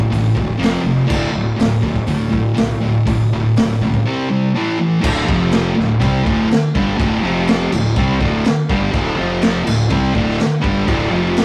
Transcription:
0.00 kick
0.10 fingered electric bass A1, distorted electric guitar D2 A2, kick, open hi-hat
0.35 fingered electric bass E1, distorted electric guitar D2 A2, kick
0.58 fingered electric bass F1, distorted electric guitar F2 C3 F3
0.63 snare, open hi-hat
0.82 fingered electric bass F1, distorted electric guitar F2 C3
1.06 fingered electric bass D1, distorted electric guitar D2 A2 D3, kick, crash
1.32 fingered electric bass D1, distorted electric guitar D2 A2
1.56 fingered electric bass D1, distorted electric guitar D2 A2, open hi-hat
1.61 snare
1.81 fingered electric bass D1, distorted electric guitar D2 A2, kick
1.96 kick
2.07 distorted electric guitar D2 A2, fingered electric bass D2, kick, open hi-hat
2.29 distorted electric guitar D2 A2, kick
2.54 distorted electric guitar D2 A2, snare, open hi-hat
2.59 fingered electric bass B1
2.81 fingered electric bass D1, distorted electric guitar D2 A2
3.05 fingered electric bass D1, distorted electric guitar D2 A2, kick, open hi-hat
3.32 fingered electric bass D1, distorted electric guitar D2 A2
3.56 fingered electric bass D1, distorted electric guitar D2 A2, snare, open hi-hat
3.71 snare
3.81 fingered electric bass C#2, distorted electric guitar D2 A2, kick
3.94 kick
4.05 distorted electric guitar C3 G3 C4
4.29 distorted electric guitar C3 G3
4.54 distorted electric guitar A2 E3 A3
4.78 distorted electric guitar A2 E3
5.01 fingered electric bass D1, distorted electric guitar D2 A2 D3, kick, crash
5.25 fingered electric bass F1, distorted electric guitar F2 C3 F3, kick
5.51 snare, crash
5.76 fingered electric bass D1, distorted electric guitar D2 A2, snare
6.00 fingered electric bass C2, distorted electric guitar C3 G3 C4, kick, crash
6.25 fingered electric bass D1, distorted electric guitar D2 A2 D3, kick
6.51 snare, crash
6.75 fingered electric bass G1, distorted electric guitar G2 D3 G3, kick
6.96 fingered electric bass D1, distorted electric guitar D2 A2 D3, kick
7.01 crash
7.22 fingered electric bass F1, distorted electric guitar F2 C3 F3
7.47 snare, crash
7.72 fingered electric bass D1, distorted electric guitar D2 A2, crash
7.96 fingered electric bass C2, distorted electric guitar C3 G3 C4, kick, crash
8.19 fingered electric bass D1, distorted electric guitar D2 A2 D3, kick
8.45 snare, crash
8.69 fingered electric bass G1, distorted electric guitar G2 D3 G3, kick
8.92 fingered electric bass D1, distorted electric guitar D2 A2 D3, kick, crash
9.17 fingered electric bass F1, distorted electric guitar F2 C3 F3
9.42 snare, crash
9.65 fingered electric bass D1, distorted electric guitar D2 A2, snare, crash
9.89 fingered electric bass C2, distorted electric guitar C3 G3 C4, kick, crash
10.14 fingered electric bass D1, distorted electric guitar D2 A2 D3, kick
10.29 snare
10.40 snare, crash
10.61 fingered electric bass G1, distorted electric guitar G2 D3 G3, kick
10.86 fingered electric bass D1, distorted electric guitar D2 A2 D3, kick, crash
11.09 fingered electric bass F1, distorted electric guitar F2 C3 F3
11.36 snare, crash

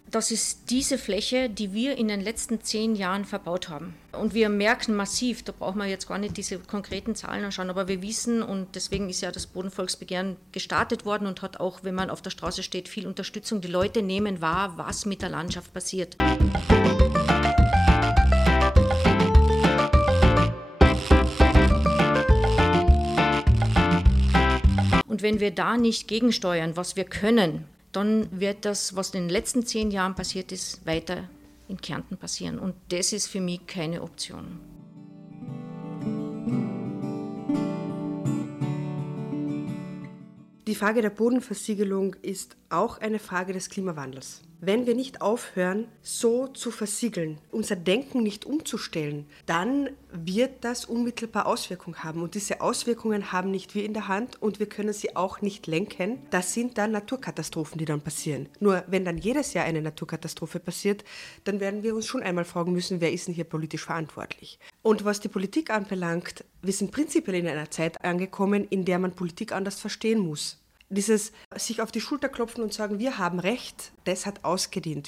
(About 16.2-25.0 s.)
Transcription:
Already playing: clean electric guitar C4 E4 G4
16.25 high timbale, short guiro
16.40 upright bass G2, bombo low, high conga, low conga, long guiro
16.55 upright bass E2, bombo rim
16.69 upright bass G2, clean electric guitar C4 E4 G4 A4, bombo rim, high conga, low timbale, short guiro
16.84 clean electric guitar C5, high conga, low timbale, short guiro
16.99 upright bass D2, clean electric guitar C5, bombo low, high conga, high timbale, long guiro
17.15 clean electric guitar D5, high conga
17.28 clean electric guitar D4 F4 A4 F5, bombo rim, high conga, high timbale, short guiro
17.43 clean electric guitar F5, high timbale, short guiro
17.58 upright bass A1, bombo low, high conga, low conga, high timbale, long guiro
17.73 upright bass F2, clean electric guitar G5, bombo rim
17.87 upright bass A1, clean electric guitar D4 F4 A4, bombo low, bombo rim, high conga, high timbale, short guiro
18.02 clean electric guitar F5, high timbale, short guiro
18.16 upright bass C2, clean electric guitar G5, bombo low, high conga, high timbale, long guiro
18.32 clean electric guitar E5
18.46 clean electric guitar C4 E4 G4, bombo rim, high conga, high timbale, short guiro
18.60 clean electric guitar D5, high timbale, short guiro
18.75 upright bass G2, clean electric guitar C5, bombo low, high conga, low conga, high timbale, long guiro
18.91 upright bass E2, bombo rim
19.04 upright bass G2, clean electric guitar C4 E4 G4 A4, bombo rim, high conga, low conga, high timbale, low timbale, short guiro
19.20 clean electric guitar A4, high conga, high timbale, short guiro
19.34 upright bass D2, bombo low, high conga, high timbale, long guiro
19.50 clean electric guitar A4
19.63 clean electric guitar D4 F4 A4 C5, bombo rim, high conga, high timbale, short guiro
19.78 clean electric guitar D5, high timbale, short guiro
19.93 upright bass A1, clean electric guitar D5, bombo low, high conga, low conga, high timbale, long guiro
20.07 upright bass F2, clean electric guitar C5, bombo rim
20.22 upright bass A1, clean electric guitar D4 F4 A4, bombo low, bombo rim, high conga, high timbale, low timbale, short guiro
20.37 clean electric guitar D5, high conga, high timbale, short guiro
20.81 upright bass C2, clean electric guitar C4 E4 G4 C5 E5, bombo low, low conga, high timbale, long guiro
21.10 upright bass C2, clean electric guitar C4 E4 G4 C5 E5, bombo low, low conga, high timbale, long guiro
21.40 upright bass C2, clean electric guitar C4 E4 G4 C5 E5, bombo low, low conga, high timbale, long guiro
21.54 upright bass C2, clean electric guitar C4 E4 G4 C5 E5, bombo low, low conga, high timbale, long guiro
21.70 upright bass D2, clean electric guitar D5, bombo low, high conga, long guiro
21.85 clean electric guitar D5, high conga
21.99 clean electric guitar D4 F4 A4, bombo rim, high conga, short guiro
22.14 clean electric guitar C5, short guiro
22.28 upright bass A1, clean electric guitar A4, bombo low, high conga, long guiro
22.44 bombo rim
22.58 upright bass F2, clean electric guitar D4 F4 A4, bombo rim, high conga, short guiro
22.73 clean electric guitar F4, high conga, short guiro
22.88 upright bass D2, bombo low, high conga, long guiro
23.17 clean electric guitar D4 F4 A4, bombo rim, high conga, short guiro
23.32 short guiro
23.47 upright bass A1, bombo low, high conga, long guiro
23.62 bombo rim
23.76 upright bass F2, clean electric guitar D4 F4 A4, bombo rim, high conga, short guiro
23.91 high conga, short guiro
24.05 upright bass C2, bombo low, high conga, long guiro
24.34 clean electric guitar C4 E4 G4, bombo rim, high conga, short guiro
24.50 short guiro
24.64 upright bass G2, bombo low, high conga, long guiro
24.78 bombo rim
24.92 upright bass E2, clean electric guitar C4 E4 G4, bombo rim, high conga, short guiro

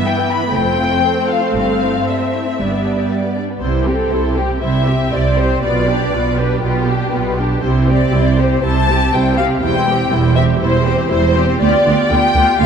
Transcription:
Already playing: viola section E3 B3, violin section E5
0.04 violin section G3 G5
0.16 violin section B3
0.28 violin section E4 B5
0.40 violin section B3
0.52 double bass section F1, cello section F2, violin section A3 C5 G5, viola section A3 C4
0.64 violin section C4
0.78 violin section F4
0.91 violin section C4
1.03 violin section A3
1.15 violin section C4
1.28 violin section F4 F5
1.41 violin section C4
1.55 double bass section G1, cello section G2, violin section G3 F5
1.67 violin section C4
1.81 violin section E4
1.95 violin section C4
2.08 violin section G3 E5
2.20 violin section C4
2.33 violin section E4
2.45 violin section C4
2.57 double bass section G1, cello section G2, violin section G3 D5, viola section G3 B3
2.71 violin section B3
2.84 violin section D4
2.97 violin section B3
3.09 violin section G3
3.23 violin section B3
3.36 violin section D4
3.49 violin section B3
3.61 double bass section C2, cello section C3, viola section G3 E4, violin section C5
3.86 viola section C4 G4, violin section G4 A4
4.11 double bass section C2, cello section C3, viola section G3 E4, violin section C5
4.35 viola section C4 G4, violin section G4
4.60 double bass section C2, cello section C3, viola section G3 E4, violin section C5 E5
4.84 violin section G4, viola section G4
4.88 viola section C4
5.11 double bass section C2, cello section C3, viola section G3 E4, violin section C5 D5
5.36 viola section C4 G4, violin section G4 C5
5.62 double bass section B1, cello section B2, viola section B3 F4, violin section B4 D5
5.87 viola section D4 G4, violin section G4
6.11 double bass section B1, cello section B2, viola section B3 F4, violin section B4
6.37 viola section D4 G4, violin section G4 B4
6.61 double bass section B1, cello section B2, viola section B3 F4, violin section G4 B4
6.86 viola section D4 G4, violin section G4
7.12 double bass section B1, cello section B2, viola section B3 F4, violin section B4
7.37 viola section D4 G4, violin section G4
7.62 double bass section C2, cello section C3, viola section G3 E4, violin section C5
7.88 viola section C4 G4, violin section G4 D5
8.12 double bass section C2, cello section C3, viola section G3 E4, violin section C5
8.38 viola section C4 G4, violin section G4 C5
8.62 double bass section C2, cello section C3, viola section G3 E4, violin section C5 A5
8.88 viola section C4 G4, violin section G4
9.12 double bass section C2, cello section C3, viola section G3 E4, violin section C5 G5
9.36 viola section C4 G4, violin section G4 F5
9.61 double bass section E1, cello section E2, viola section G3 E4, violin section C5 G5
9.86 viola section C4 G4, violin section G4
10.11 double bass section E1, cello section E2, viola section G3 E4, violin section C5
10.35 viola section C4 G4, violin section G4 E5
10.59 double bass section E1, cello section E2, viola section G3 E4, violin section C5
10.85 viola section C4 G4, violin section G4
11.09 double bass section E1, cello section E2, viola section G3 E4, violin section C5
11.35 viola section C4 G4, violin section G4
11.60 cello section D2, double bass section D2, viola section B3 F4, violin section G4 D5
11.85 cello section D2, double bass section D2, viola section B3 F4, violin section G4
12.08 cello section D2, double bass section D2, viola section B3 F4, violin section G4 G5
12.34 cello section D2, double bass section D2, viola section B3 F4, violin section G4
12.59 cello section D2, double bass section D2, viola section B3 F4, violin section G4 F5

